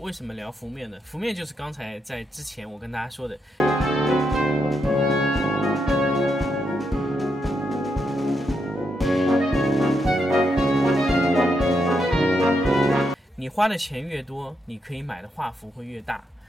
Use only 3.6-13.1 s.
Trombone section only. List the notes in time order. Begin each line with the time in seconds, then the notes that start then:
Already playing: F#3 C4
4.83 F3 C#4
6.92 F#3 C#4
7.97 F3
9.26 C#3 A#3
9.79 C#3 A#3
10.30 C#3 A#3
10.83 C#3 A#3
11.35 C#3 B3
11.86 C#3 B3
12.39 C#3 A#3
12.91 C#3 A#3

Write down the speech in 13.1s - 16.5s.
你花的钱越多，你可以买的画幅会越大。